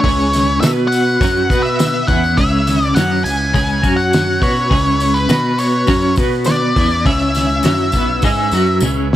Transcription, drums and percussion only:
0.04 kick medium
0.04 open hi-hat medium
0.33 snare soft
0.33 open hi-hat medium
0.33 tambourine medium
0.63 snare loud
0.63 open hi-hat medium
0.63 tambourine loud
0.92 open hi-hat medium
0.92 tambourine medium
1.08 tambourine soft
1.21 kick loud
1.21 open hi-hat medium
1.21 tambourine medium
1.37 tambourine soft
1.50 kick medium
1.50 open hi-hat soft
1.50 tambourine medium
1.66 tambourine soft
1.79 snare loud
1.79 open hi-hat medium
1.79 tambourine loud
2.08 kick loud
2.08 open hi-hat soft
2.24 tambourine soft
2.38 kick medium
2.38 open hi-hat medium
2.67 snare soft
2.67 open hi-hat soft
2.67 tambourine medium
2.82 tambourine soft
2.96 snare loud
2.96 open hi-hat medium
2.96 tambourine medium
3.26 open hi-hat medium
3.26 tambourine medium
3.41 tambourine soft
3.54 kick loud
3.54 open hi-hat medium
3.54 tambourine medium
3.70 tambourine soft
3.83 kick medium
3.83 open hi-hat soft
3.83 tambourine medium
3.99 tambourine soft
4.13 snare loud
4.13 open hi-hat medium
4.13 tambourine medium
4.42 kick loud
4.42 open hi-hat medium
4.56 tambourine soft
4.71 kick medium
4.71 open hi-hat medium
5.00 open hi-hat soft
5.00 tambourine medium
5.15 tambourine soft
5.29 snare loud
5.29 open hi-hat medium
5.29 tambourine medium
5.58 open hi-hat medium
5.58 tambourine medium
5.72 tambourine soft
5.87 kick loud
5.87 open hi-hat medium
5.87 tambourine medium
6.02 tambourine soft
6.16 kick loud
6.16 open hi-hat medium
6.16 tambourine medium
6.31 tambourine soft
6.44 snare medium
6.44 open hi-hat medium
6.44 tambourine medium
6.76 kick loud
6.76 open hi-hat medium
6.90 tambourine soft
7.06 kick medium
7.06 open hi-hat medium
7.19 tambourine soft
7.35 snare soft
7.35 open hi-hat medium
7.35 tambourine medium
7.49 tambourine soft
7.63 snare loud
7.63 open hi-hat medium
7.63 tambourine medium
7.78 tambourine soft
7.92 kick medium
7.92 open hi-hat soft
7.92 tambourine medium
8.22 kick loud
8.22 open hi-hat medium
8.22 tambourine medium
8.52 open hi-hat soft
8.52 tambourine medium
8.66 tambourine soft
8.80 high tom medium
8.80 tambourine loud

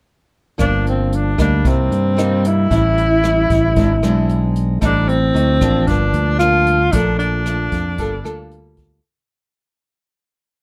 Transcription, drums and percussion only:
0.59 kick soft
0.59 cross-stick medium
0.59 closed hi-hat soft
0.86 closed hi-hat soft
1.12 closed hi-hat soft
1.39 kick soft
1.39 cross-stick soft
1.39 closed hi-hat soft
1.65 kick soft
1.65 closed hi-hat soft
1.92 closed hi-hat soft
2.18 cross-stick medium
2.18 closed hi-hat soft
2.44 closed hi-hat soft
2.71 kick soft
2.71 closed hi-hat soft
2.97 closed hi-hat soft
3.24 cross-stick medium
3.24 closed hi-hat soft
3.50 kick medium
3.50 closed hi-hat soft
3.76 kick soft
3.76 closed hi-hat soft
4.03 cross-stick medium
4.03 closed hi-hat soft
4.29 closed hi-hat soft
4.56 closed hi-hat soft
4.81 kick soft
4.81 cross-stick soft
4.81 closed hi-hat soft
5.09 closed hi-hat soft
5.36 closed hi-hat soft
5.61 kick soft
5.61 cross-stick medium
5.61 closed hi-hat soft
5.87 kick medium
5.87 closed hi-hat soft
6.13 closed hi-hat soft
6.39 cross-stick medium
6.39 closed hi-hat soft
6.67 closed hi-hat soft
6.92 kick soft
6.92 closed hi-hat medium
7.19 closed hi-hat soft
7.46 cross-stick medium
7.46 closed hi-hat soft
7.72 kick soft
7.72 closed hi-hat soft
7.98 kick soft
7.98 closed hi-hat soft
8.25 cross-stick medium
8.25 closed hi-hat soft
8.51 closed hi-hat soft
8.77 kick medium
8.77 closed hi-hat soft

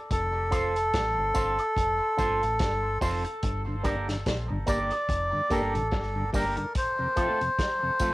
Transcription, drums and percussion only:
0.11 kick loud
0.11 closed hi-hat loud
0.52 kick medium
0.52 closed hi-hat medium
0.52 tambourine soft
0.52 high woodblock medium
0.76 closed hi-hat medium
0.94 kick loud
0.94 snare loud
0.94 closed hi-hat medium
1.35 kick medium
1.35 closed hi-hat medium
1.35 tambourine medium
1.59 closed hi-hat medium
1.59 high woodblock medium
1.77 kick loud
1.77 closed hi-hat medium
2.19 kick medium
2.19 closed hi-hat medium
2.19 tambourine medium
2.43 closed hi-hat medium
2.59 kick loud
2.59 snare loud
2.59 closed hi-hat medium
3.01 kick medium
3.01 open hi-hat medium
3.01 tambourine medium
3.24 closed hi-hat medium
3.43 kick loud
3.43 closed hi-hat loud
3.84 kick medium
3.84 closed hi-hat medium
3.84 tambourine soft
3.84 high woodblock medium
4.09 snare medium
4.09 closed hi-hat medium
4.26 kick loud
4.26 snare loud
4.26 closed hi-hat medium
4.67 kick medium
4.67 closed hi-hat medium
4.67 tambourine medium
4.91 closed hi-hat soft
4.91 high woodblock medium
5.09 kick loud
5.09 closed hi-hat medium
5.50 kick medium
5.50 closed hi-hat medium
5.50 tambourine soft
5.75 closed hi-hat medium
5.91 kick loud
5.91 snare loud
5.91 closed hi-hat medium
6.34 kick medium
6.34 open hi-hat medium
6.34 tambourine medium
6.57 closed hi-hat soft
6.75 kick loud
6.75 closed hi-hat loud
7.16 kick medium
7.16 closed hi-hat medium
7.16 tambourine soft
7.16 high woodblock medium
7.41 closed hi-hat medium
7.59 kick loud
7.59 snare loud
7.59 closed hi-hat medium
8.00 kick medium
8.00 closed hi-hat medium
8.00 tambourine medium

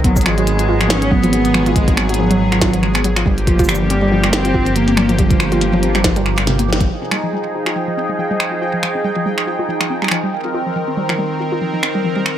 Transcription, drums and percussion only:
0.04 kick loud
0.04 closed hi-hat medium
0.16 kick loud
0.16 shaker medium
0.21 closed hi-hat medium
0.26 finger snap medium
0.38 closed hi-hat soft
0.47 closed hi-hat medium
0.59 closed hi-hat medium
0.81 finger snap soft
0.81 closed hi-hat soft
0.90 snare loud
0.90 closed hi-hat medium
1.02 closed hi-hat soft
1.11 kick medium
1.24 closed hi-hat soft
1.33 closed hi-hat medium
1.45 closed hi-hat soft
1.54 finger snap medium
1.54 high tom medium
1.66 closed hi-hat soft
1.76 kick loud
1.76 closed hi-hat medium
1.88 kick loud
1.88 closed hi-hat medium
1.97 finger snap medium
2.09 closed hi-hat soft
2.14 closed hi-hat medium
2.31 closed hi-hat medium
2.31 high tom medium
2.52 finger snap soft
2.52 closed hi-hat soft
2.62 kick loud
2.62 snare loud
2.62 closed hi-hat medium
2.74 closed hi-hat soft
2.83 finger snap soft
2.95 finger snap medium
2.95 closed hi-hat soft
3.04 closed hi-hat medium
3.16 finger snap medium
3.16 closed hi-hat soft
3.26 kick loud
3.38 closed hi-hat soft
3.47 kick loud
3.47 closed hi-hat medium
3.59 kick loud
3.59 closed hi-hat medium
3.59 shaker soft
3.64 shaker soft
3.69 finger snap medium
3.69 shaker soft
3.75 shaker medium
3.90 closed hi-hat medium
4.24 finger snap medium
4.24 closed hi-hat soft
4.33 snare loud
4.33 closed hi-hat medium
4.45 closed hi-hat soft
4.54 kick medium
4.66 closed hi-hat soft
4.76 closed hi-hat medium
4.88 closed hi-hat soft
4.97 finger snap medium
4.97 high tom medium
5.09 closed hi-hat soft
5.19 kick loud
5.19 closed hi-hat medium
5.31 kick loud
5.31 closed hi-hat medium
5.40 finger snap medium
5.52 closed hi-hat soft
5.61 closed hi-hat medium
5.73 high tom medium
5.83 closed hi-hat medium
5.95 finger snap medium
5.95 closed hi-hat soft
6.04 kick loud
6.04 snare loud
6.04 closed hi-hat medium
6.16 closed hi-hat medium
6.26 finger snap soft
6.38 finger snap medium
6.38 closed hi-hat soft
6.47 snare medium
6.59 closed hi-hat medium
6.73 snare medium
6.81 kick loud
6.81 closed hi-hat soft
7.11 finger snap medium
7.66 finger snap soft
8.40 finger snap medium
8.83 finger snap medium
9.38 finger snap soft
9.81 finger snap medium
10.02 finger snap soft
10.04 finger snap soft
10.08 finger snap medium
10.11 finger snap medium
11.09 finger snap soft
11.83 finger snap medium
12.26 finger snap medium

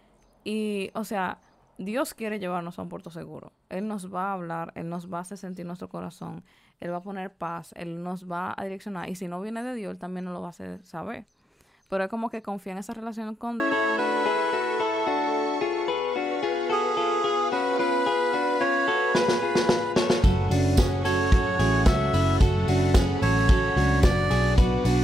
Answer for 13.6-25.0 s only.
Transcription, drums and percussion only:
19.15 snare medium
19.28 snare medium
19.55 snare medium
19.69 snare medium
19.96 snare loud
20.10 snare loud
20.24 kick loud
20.24 ride medium
20.24 tambourine soft
20.51 open hi-hat medium
20.51 tambourine soft
20.77 kick loud
20.77 snare loud
20.77 hi-hat pedal medium
20.77 ride medium
20.77 tambourine loud
21.05 open hi-hat medium
21.05 tambourine medium
21.32 kick loud
21.32 hi-hat pedal medium
21.32 ride medium
21.59 open hi-hat medium
21.59 tambourine soft
21.86 kick loud
21.86 snare loud
21.86 hi-hat pedal medium
21.86 ride medium
21.86 tambourine medium
22.13 open hi-hat medium
22.13 tambourine medium
22.41 kick loud
22.41 hi-hat pedal medium
22.41 ride medium
22.41 tambourine medium
22.68 open hi-hat medium
22.68 tambourine medium
22.94 kick loud
22.94 snare loud
22.94 hi-hat pedal medium
22.94 ride medium
22.94 tambourine loud
23.22 open hi-hat medium
23.22 tambourine soft
23.49 kick loud
23.49 hi-hat pedal medium
23.49 ride medium
23.49 tambourine soft
23.77 open hi-hat medium
24.03 kick loud
24.03 snare loud
24.03 hi-hat pedal medium
24.03 ride medium
24.03 tambourine medium
24.31 open hi-hat medium
24.31 tambourine medium
24.58 kick loud
24.58 hi-hat pedal medium
24.58 ride medium
24.58 tambourine soft
24.85 open hi-hat medium
24.85 tambourine medium

